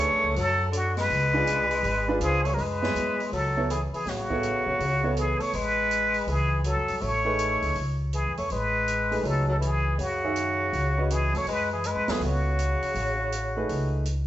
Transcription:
Already playing: grand piano A3 D4 G#4 B4, tenor saxophone A3, muted trumpet C#5
0.11 upright bass E2
0.24 upright bass C#2
0.36 upright bass F#2, tenor saxophone F#3, muted trumpet A4, open hi-hat
0.72 tenor saxophone D3, muted trumpet F#4, closed hi-hat
0.97 tenor saxophone G#3, muted trumpet B4, snare, open hi-hat
1.10 upright bass C#2, open hi-hat
1.34 grand piano D4 F4 G#4 B4
1.47 upright bass C2, closed hi-hat
1.71 open hi-hat
1.83 upright bass G#1, open hi-hat
2.08 grand piano D4 F4 G#4 B4
2.20 upright bass C#2, tenor saxophone F3, muted trumpet G#4, closed hi-hat
2.45 tenor saxophone A3, muted trumpet C#5, open hi-hat
2.52 tenor saxophone F#3, muted trumpet A#4
2.57 upright bass F#2, tenor saxophone G#3, open hi-hat
2.61 muted trumpet B4
2.82 grand piano B3 E4 G#4 C#5, snare
2.95 upright bass E2, closed hi-hat
3.20 open hi-hat
3.32 upright bass C#2, tenor saxophone F#3, muted trumpet A4, open hi-hat
3.57 grand piano B3 E4 A4 C#5
3.70 tenor saxophone E3, muted trumpet G#4, closed hi-hat
3.93 tenor saxophone E3, muted trumpet G#4, muted upright bass stroke, open hi-hat
4.06 upright bass A1, tenor saxophone C#3, muted trumpet F#4, snare, open hi-hat
4.30 grand piano B3 E4 A4 C#5, kick
4.43 closed hi-hat
4.66 upright bass F1
4.79 upright bass C#2, open hi-hat
5.03 grand piano B3 E4 A4 C#5
5.17 tenor saxophone E3, muted trumpet G#4, closed hi-hat
5.40 tenor saxophone A3, muted trumpet C#5, muted upright bass stroke, open hi-hat
5.53 upright bass A1, tenor saxophone G#3, muted trumpet B4, open hi-hat
5.91 closed hi-hat
6.14 open hi-hat
6.27 upright bass C#2, tenor saxophone E3, muted trumpet G#4, open hi-hat
6.64 tenor saxophone F#3, muted trumpet A4, closed hi-hat
6.77 upright bass F#2
6.88 upright bass G2, open hi-hat
7.01 upright bass A1, tenor saxophone A3, muted trumpet C#5, open hi-hat
7.25 grand piano A3 D#4 G#4 B4
7.39 closed hi-hat
7.62 upright bass C#2, open hi-hat
7.76 upright bass C#2, open hi-hat
8.13 tenor saxophone E3, muted trumpet G#4, closed hi-hat
8.27 upright bass F#2
8.37 upright bass E2, tenor saxophone A3, muted trumpet C#5, open hi-hat
8.50 upright bass A1, tenor saxophone G#3, muted trumpet B4, open hi-hat
8.88 closed hi-hat
9.11 grand piano A3 D#4 G#4 B4, open hi-hat
9.24 upright bass C#2, tenor saxophone F#3, muted trumpet A4, open hi-hat
9.48 tenor saxophone F#3, muted trumpet A4
9.61 tenor saxophone E3, closed hi-hat
9.66 muted trumpet G#4
9.98 upright bass F#2, tenor saxophone C#3, muted trumpet F#4, open hi-hat
10.24 grand piano D#3 G#4 C#5 E5
10.36 closed hi-hat
10.73 upright bass C#2, open hi-hat
10.98 grand piano C#4 F#4 B4 D#5
11.10 tenor saxophone E3, muted trumpet G#4, closed hi-hat
11.34 upright bass F2, tenor saxophone A3, muted trumpet C#5, open hi-hat
11.46 upright bass F#2, tenor saxophone G#3, muted trumpet B4, open hi-hat
11.72 tenor saxophone E3, muted trumpet G#4
11.84 tenor saxophone G#3, muted trumpet B4, closed hi-hat
11.95 upright bass G#2
12.08 upright bass E2, tenor saxophone E3, grand piano B3 E4 A4 C#5, muted trumpet G#4, snare, open hi-hat
12.20 upright bass C#2, tenor saxophone C#3, muted trumpet F#4, open hi-hat
12.59 closed hi-hat
12.82 muted upright bass stroke, open hi-hat
12.95 upright bass A1, open hi-hat
13.32 closed hi-hat
13.56 grand piano A3 D#4 G#4 B4
13.69 upright bass C#2, open hi-hat
14.05 closed hi-hat

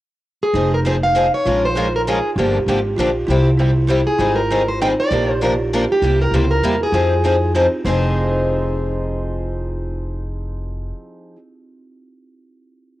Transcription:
0.43 steel-string acoustic guitar G#4
0.53 upright bass F1, steel-string acoustic guitar F3 C4 D#4 G#4, kalimba D#4
0.74 steel-string acoustic guitar A#4
0.85 steel-string acoustic guitar F3 C4 D#4 G#4 C5
1.03 steel-string acoustic guitar F5
1.15 steel-string acoustic guitar F3 C4 D#4 G#4
1.34 steel-string acoustic guitar C#5
1.46 upright bass A#1, steel-string acoustic guitar F3 G#3 C#4 F4 A#4, kalimba F4
1.65 steel-string acoustic guitar C5
1.77 steel-string acoustic guitar F3 G#3 C#4 F4 A#4
1.96 steel-string acoustic guitar A#4
2.08 steel-string acoustic guitar F3 G#3 C#4 F4 G#4 A#4
2.36 upright bass G1, steel-string acoustic guitar D3 F3 A#3 D4 G4, kalimba G4
2.66 upright bass G#1, steel-string acoustic guitar D3 F3 A#3 D4 G4
2.96 upright bass A#1, steel-string acoustic guitar D3 F3 A#3 D4 G4, kalimba F4
3.27 upright bass C2, steel-string acoustic guitar C3 G3 C4, kalimba E4
3.31 steel-string acoustic guitar E4 G4
3.58 steel-string acoustic guitar C3 G3 C4 E4 G4, kalimba E4
3.90 steel-string acoustic guitar C3 G3 C4 E4 G4
4.07 steel-string acoustic guitar G#4
4.19 upright bass G#1, steel-string acoustic guitar D#3 G3 C4 D#4 G#4, kalimba F4
4.36 steel-string acoustic guitar A#4
4.52 steel-string acoustic guitar D#3 G3 C4 D#4 G#4
4.68 steel-string acoustic guitar C5
4.82 steel-string acoustic guitar D#3 G3 C4 D#4 G#4 G5, kalimba D#4
5.00 steel-string acoustic guitar D5
5.11 upright bass A#1, steel-string acoustic guitar C3 F3 A#3 D4 A#4, kalimba G4
5.41 steel-string acoustic guitar C3 F3 A#3 D4 A#4, kalimba F4
5.73 steel-string acoustic guitar C3 F3 A#3 D4 A#4
5.92 steel-string acoustic guitar G4
6.02 upright bass C2, steel-string acoustic guitar C3 G3 A#3 E4 G4, kalimba E4
6.21 steel-string acoustic guitar A#4
6.31 upright bass C#2, steel-string acoustic guitar C3 G3 A#3 E4 G4
6.35 steel-string acoustic guitar C5
6.51 steel-string acoustic guitar A#4
6.62 upright bass E2, steel-string acoustic guitar C3 G3 A#3 E4 G4
6.83 steel-string acoustic guitar G#4
6.92 upright bass F2, steel-string acoustic guitar F3 C4 D#4 G#4, kalimba F4
7.24 steel-string acoustic guitar F3 C4 D#4 G#4, kalimba D#4
7.54 steel-string acoustic guitar F3 C4 D#4 G#4, kalimba C4
7.85 upright bass F1, steel-string acoustic guitar F3 C4 D#4 G#4 C5, kalimba C4

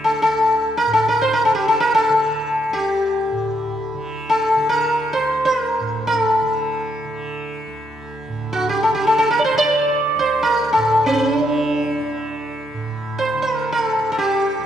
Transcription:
Already playing: tanpura D2 A2 D3
0.04 sitar A4
0.22 tanpura D2, sitar A4
0.77 sitar A#4
0.86 tanpura A2
0.93 sitar A4
1.08 sitar A#4
1.22 sitar C5
1.33 sitar A#4
1.45 tanpura D3, sitar A4
1.55 sitar G4
1.68 sitar A4
1.80 sitar A#4
1.95 sitar A4
2.10 tanpura D3
2.69 tanpura D2, sitar G4
3.32 tanpura A2
3.94 tanpura D3
4.30 sitar A4
4.57 tanpura D3
4.69 sitar A#4
5.13 sitar C5
5.17 tanpura D2
5.45 sitar B4
5.60 sitar A#4
5.80 tanpura A2
6.07 sitar A#4
6.18 sitar A4
6.42 tanpura D3
7.04 tanpura D3
7.67 tanpura D2
8.28 tanpura A2
8.53 sitar F#4
8.69 sitar G4
8.83 sitar A4
8.90 tanpura D3
8.95 sitar G4
9.07 sitar A4
9.18 sitar A4
9.31 sitar A#4
9.39 sitar D5
9.44 sitar C5
9.54 tanpura D3, sitar D5
10.15 tanpura D2
10.19 sitar C5
10.43 sitar A#4
10.73 tanpura A2, sitar A4
11.06 sitar C4
11.26 sitar C#4
11.37 tanpura D3, sitar D4
12.01 tanpura D3
12.73 tanpura A2
13.19 sitar C5
13.34 tanpura D3
13.42 sitar A#4
13.72 sitar A4
13.97 tanpura D3
14.12 sitar A4
14.18 sitar G4
14.59 tanpura D2

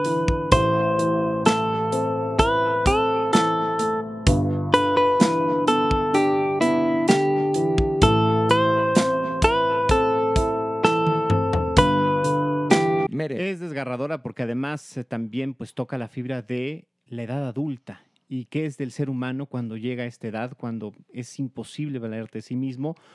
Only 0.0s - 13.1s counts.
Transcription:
Already playing: upright piano G1 G2 D3 B3 D4, clean electric guitar B4
0.05 upright piano E3, closed hi-hat
0.28 kick
0.52 upright piano A1 A2, clean electric guitar C5, kick, closed hi-hat
0.99 upright piano E3, closed hi-hat
1.45 upright piano A3, clean electric guitar A4, snare, closed hi-hat
1.92 upright piano C4, closed hi-hat
2.39 upright piano E4, clean electric guitar B4, kick, closed hi-hat
2.86 upright piano C4, clean electric guitar A4, kick, closed hi-hat
3.33 upright piano E3, clean electric guitar A4, snare, closed hi-hat
3.79 upright piano A3, closed hi-hat
4.27 upright piano G1 G2, kick, closed hi-hat
4.73 upright piano D3, clean electric guitar B4, closed hi-hat
4.97 clean electric guitar B4
5.19 upright piano E3, snare, closed hi-hat
5.67 upright piano B3, clean electric guitar A4, closed hi-hat
5.91 kick
6.13 upright piano D4, clean electric guitar G4, closed hi-hat
6.61 upright piano B3, clean electric guitar E4, closed hi-hat
7.08 upright piano D3, clean electric guitar G4, snare, closed hi-hat
7.54 upright piano E3, closed hi-hat
7.78 kick
8.02 upright piano A1 A2, clean electric guitar A4, kick, closed hi-hat
8.49 upright piano E3, clean electric guitar C5, closed hi-hat
8.95 upright piano C4, snare, closed hi-hat
9.42 upright piano E4, clean electric guitar B4, kick, closed hi-hat
9.89 upright piano C4, clean electric guitar A4, kick, closed hi-hat
10.36 upright piano E4, kick, closed hi-hat
10.83 upright piano E3, clean electric guitar A4, snare
11.07 high tom
11.30 upright piano C4, mid tom
11.53 floor tom
11.77 upright piano G1 G2, clean electric guitar B4, kick, closed hi-hat
12.24 upright piano D3, closed hi-hat
12.70 upright piano E3, clean electric guitar G4, snare, closed hi-hat

